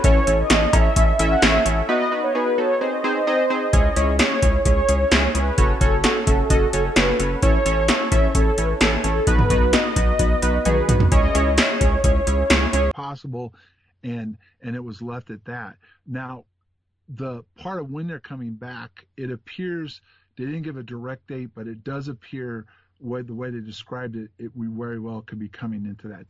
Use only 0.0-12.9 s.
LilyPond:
<<
  \new Staff \with { instrumentName = "Analog polysynth" } { \time 4/4 \key cis \minor \tempo 4 = 130 cis''8. dis''8. e''4~ e''16 fis''16 e''4 | dis''8. cis''16 b'8 cis''8 dis''4 bis'8 dis''8~ | dis''4 cis''4 cis''4. b'8~ | b'8 a'2~ a'8 b'4 |
cis''2 a'8 b'8 a'8 a'8 | b'4 dis''2 b'4 | dis''4 cis''4 cis''2 | }
  \new Staff \with { instrumentName = "Synth keys" } { \time 4/4 \key cis \minor <cis' e' a' cis''>8 <cis' e' a' cis''>8 <cis' e' a' cis''>8 <cis' e' a' cis''>8 <cis' e' a' e''>8 <cis' e' a' e''>8 <cis' e' a' cis''>8 <cis' e' a' cis''>8 | <b dis' fis' b'>8 <b dis' fis' b'>8 <b dis' fis' gis'>8 <b dis' fis' a'>8 <bis dis' gis' bis'>8 <bis dis' gis' bis'>8 <bis dis' gis' dis''>8 <bis dis' gis' bis'>8 | <cis' e' gis' cis''>8 <cis' e' gis' cis''>8 <cis' e' gis' dis''>8 <cis' e' gis' cis''>8 <cis' e' gis' cis''>8 <cis' e' gis' cis''>8 <cis' e' gis' cis''>8 <cis' e' gis' cis''>8 | <cis' fis' a' cis''>8 <cis' fis' a' cis''>8 <cis' fis' a' cis''>8 <cis' fis' a' e''>8 <cis' fis' a' dis''>8 <cis' fis' a' cis''>8 <cis' fis' a' cis''>8 <cis' fis' a' cis''>8 |
<cis' e' a' cis''>8 <cis' e' a' cis''>8 <cis' e' a' e''>8 <cis' e' a' e''>8 <cis' e' a' cis''>8 <cis' e' a' cis''>8 <cis' e' a' cis''>8 <cis' e' a' cis''>8 | <b dis' fis' b'>8 <b dis' fis' b'>8 <b dis' fis' b'>8 <b dis' fis' b'>8 <b dis' fis' b'>8 <b dis' fis' b'>8 <b dis' fis' gis'>8 <b dis' fis' b'>8 | <cis' e' gis' cis''>8 <cis' e' gis' cis''>8 <cis' e' gis' e''>8 <cis' e' gis' cis''>8 <cis' e' gis' cis''>8 <cis' e' gis' cis''>8 <cis' e' gis' cis''>8 <cis' e' gis' cis''>8 | }
  \new Staff \with { instrumentName = "Analog synth bass" } { \clef bass \time 4/4 \key cis \minor a,,8 a,,8 a,,8 a,,8 a,,8 a,,8 a,,8 a,,8 | r1 | cis,8 cis,8. r16 cis,8 cis,8 cis,8 cis,8 cis,8 | fis,,8 fis,,8. r16 fis,,8 fis,,8 fis,,8 fis,,8 fis,,8 |
a,,8 a,,8. r16 a,,8 a,,8 a,,8 a,,8 a,,8 | b,,8 b,,8. r16 b,,8 b,,8 b,,8 b,,8 b,,8 | cis,8 cis,8. r16 cis,8 cis,8 cis,8 cis,8 cis,8 | }
  \new DrumStaff \with { instrumentName = "Drums" } \drummode { \time 4/4 <hh bd>8 hh8 <hh sn>8 <cb hh bd>8 <hh bd>8 hh8 <hh sn>8 hh8 | r4 r4 r4 r4 | <hh bd>8 hh8 <hh sn>8 <hh bd>8 <hh bd>8 hh8 <hh sn>8 hh8 | <hh bd>8 <hh bd>8 <hh sn>8 <hh bd>8 <hh bd>8 hh8 <hh sn>8 hh8 |
<hh bd>8 hh8 <hh sn>8 <hh bd>8 <hh bd>8 hh8 <hh sn>8 hh8 | <hh bd>16 toml16 <hh bd>8 <hh sn>8 <hh bd>8 <hh bd>8 hh8 <hh tommh>8 <hh toml>16 tomfh16 | <hh bd>8 hh8 <hh sn>8 <hh bd>8 <hh bd>8 hh8 <hh sn>8 hh8 | }
>>